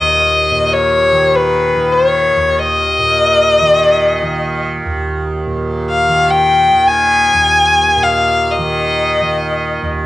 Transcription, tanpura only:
0.00 2.35 D#2 soft
0.00 0.50 A#2 soft
0.00 1.12 D#3 soft
0.51 2.98 A#2 soft
1.12 1.74 D#3 soft
1.74 3.61 D#3 soft
2.36 4.84 D#2 soft
2.99 5.46 A#2 soft
3.61 4.22 D#3 soft
4.22 6.08 D#3 soft
4.85 7.33 D#2 medium
5.46 7.96 A#2 soft
6.08 6.71 D#3 medium
6.71 8.58 D#3 soft
7.33 9.81 D#2 soft
7.96 10.05 A#2 soft
8.58 9.21 D#3 soft
9.21 10.05 D#3 soft
9.82 10.05 D#2 soft

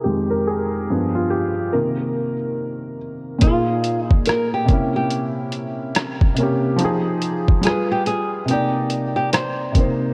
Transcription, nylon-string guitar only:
3.42 4.04 F4 medium
4.04 4.27 D#4 medium
4.27 4.51 A#4 medium
4.54 4.95 G4 medium
4.96 6.34 G4 medium
7.65 7.89 G#4 medium
7.92 8.06 G4 medium
8.07 8.50 G#4 medium
8.51 9.14 G4 loud
9.16 9.33 G4 loud
9.33 10.13 C5 loud

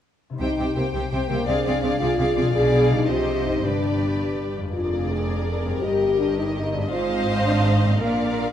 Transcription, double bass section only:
0.40 0.47 C2 soft
0.58 0.65 C2 soft
0.76 0.83 C2 soft
0.94 1.01 C2 soft
1.12 1.19 C2 soft
1.29 1.37 C2 soft
1.48 1.55 C2 soft
1.65 1.72 C2 soft
1.82 1.90 C2 soft
2.00 2.07 C2 soft
2.17 2.25 C2 soft
2.35 2.43 C2 soft
2.54 3.04 B1 soft
3.08 3.62 C2 soft
3.63 4.56 G1 soft
4.74 5.80 F1 soft
5.84 6.89 G1 soft
6.92 7.99 G#1 medium
8.02 8.52 A#1 soft

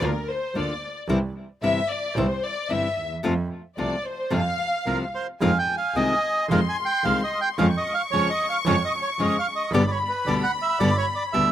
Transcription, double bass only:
0.00 0.23 D2 medium
0.54 0.77 D2 medium
1.08 1.31 C2 loud
1.62 1.85 G1 medium
2.15 2.38 C2 loud
2.69 2.92 G1 medium
2.96 3.23 D#2 medium
3.23 3.46 F2 medium
3.77 4.00 C2 medium
4.31 4.54 F2 medium
4.86 5.09 C2 medium
5.41 5.64 F2 loud
5.94 6.18 C2 medium
6.49 6.72 F2 loud
7.03 7.26 C2 medium
7.57 7.80 F2 loud
8.11 8.34 F2 medium
8.65 8.88 F2 loud
9.18 9.41 F2 medium
9.71 9.94 G1 loud
10.25 10.48 D2 medium
10.79 11.02 G1 loud
11.34 11.52 D2 medium

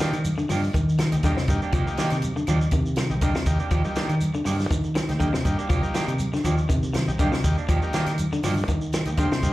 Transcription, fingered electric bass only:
0.13 0.32 D#3 medium
0.50 0.69 G2 medium
0.74 1.14 D#3 medium
1.12 1.31 D#2 medium
1.48 1.58 G2 medium
1.73 1.83 C2 medium
1.98 muted fingered electric bass stroke soft
2.12 2.31 C3 medium
2.48 2.67 D#2 medium
2.72 3.11 C3 loud
3.10 3.29 C2 medium
3.46 3.57 D#2 medium
3.71 3.82 D#2 medium
3.97 muted fingered electric bass stroke soft
4.09 4.29 D#3 medium
4.46 4.65 G2 medium
4.71 5.10 D#3 medium
5.09 5.28 D#2 medium
5.45 5.55 G2 medium
5.70 5.80 C2 medium
5.95 muted fingered electric bass stroke soft
6.08 6.27 C3 medium
6.44 6.64 D#2 medium
6.70 7.09 C3 medium
7.07 7.27 C2 medium
7.44 7.54 D#2 medium
7.69 7.79 D#2 medium
7.94 muted fingered electric bass stroke soft
8.06 8.26 D#3 medium
8.43 8.62 G2 medium
8.68 9.07 D#3 loud
9.06 9.25 D#2 medium
9.43 9.52 G2 medium

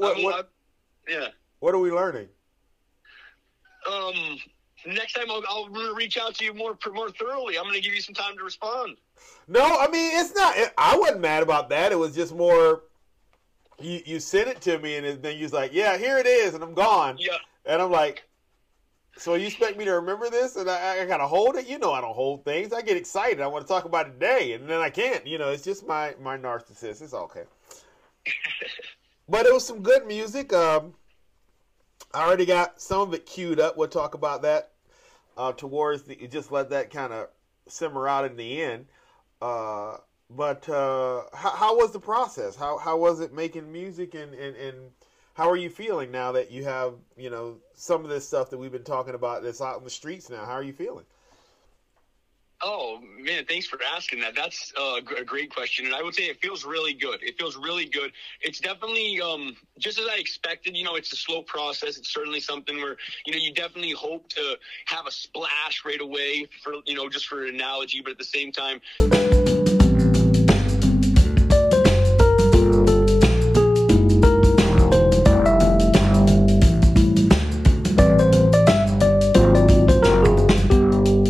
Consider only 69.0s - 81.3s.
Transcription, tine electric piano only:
69.00 69.75 F#3 medium
69.00 69.76 G#3 soft
69.00 69.76 D4 medium
69.11 70.78 B4 medium
69.79 70.78 G3 medium
69.79 70.78 B3 soft
69.79 70.78 C4 medium
70.82 71.13 G3 soft
70.82 71.13 B3 soft
70.82 71.13 C4 medium
71.52 71.70 D5 medium
71.73 72.21 C5 medium
72.20 72.83 A#4 medium
72.53 73.01 A#3 soft
72.53 73.01 F4 medium
72.53 72.86 A4 medium
72.88 73.57 A4 medium
73.57 74.26 G#4 medium
73.89 75.21 G#3 medium
73.89 75.21 A#3 soft
73.89 75.22 D#4 medium
73.89 75.22 E4 medium
74.23 74.93 A#4 medium
74.92 75.27 C5 medium
75.25 76.94 G3 medium
75.25 76.94 A3 soft
75.25 76.95 E4 medium
75.25 75.45 D5 loud
75.46 77.12 E5 medium
76.95 77.26 G3 soft
76.95 77.26 A3 soft
76.95 77.27 E4 medium
77.97 78.45 G3 medium
77.97 78.46 C4 medium
77.97 78.46 B4 medium
77.97 78.19 D5 loud
78.19 78.54 C5 medium
78.54 78.67 D5 loud
78.67 78.82 E5 loud
79.02 79.36 D5 medium
79.35 80.33 F#3 medium
79.35 80.33 A#3 soft
79.35 80.33 C4 medium
79.35 80.33 F4 medium
79.35 79.56 C5 medium
79.55 79.86 D5 medium
79.88 80.03 C5 medium
80.02 80.24 A#4 medium
80.23 80.55 G#4 medium
80.70 81.30 B3 medium
80.70 81.30 G4 medium

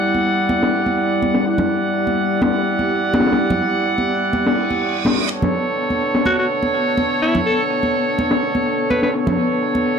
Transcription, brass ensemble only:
0.00 1.43 E4 medium
0.00 1.43 G4 medium
0.00 1.43 D5 medium
0.00 1.43 F#5 medium
1.46 5.13 E4 medium
1.46 5.13 G4 medium
1.46 5.13 D5 medium
1.46 5.13 F#5 medium
5.30 9.11 B3 medium
5.30 9.11 D4 medium
5.30 9.11 A4 medium
5.30 9.11 C#5 medium
9.14 9.98 B3 medium
9.14 9.98 D4 medium
9.14 9.98 A4 medium
9.14 9.98 C#5 medium

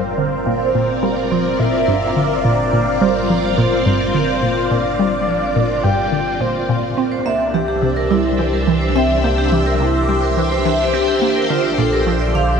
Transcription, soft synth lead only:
0.18 1.04 C5 medium
1.03 1.32 A#4 medium
1.31 1.61 C5 medium
1.59 2.44 E5 loud
2.44 3.03 D5 loud
3.01 3.30 C5 medium
3.29 3.59 A#4 medium
3.57 3.85 C5 loud
3.86 4.72 C5 loud
4.71 5.83 D5 loud
5.84 6.42 G5 loud
6.41 6.97 C5 loud

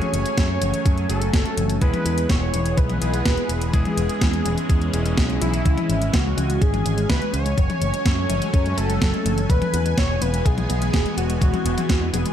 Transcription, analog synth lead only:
0.00 1.09 C#5 loud
1.09 1.77 A4 loud
1.81 2.31 B4 loud
2.29 2.79 C#5 loud
2.77 3.73 B4 loud
3.73 5.13 G#4 loud
5.41 6.15 E4 loud
6.13 6.63 F#4 loud
6.61 7.09 G#4 loud
7.09 7.32 B4 loud
7.33 8.79 C#5 loud
8.77 9.51 A4 loud
9.49 9.97 B4 loud
9.98 10.23 C#5 loud
10.22 10.47 B4 loud
10.46 11.17 G#4 loud
11.18 12.15 F#4 loud
12.14 12.32 G#4 medium

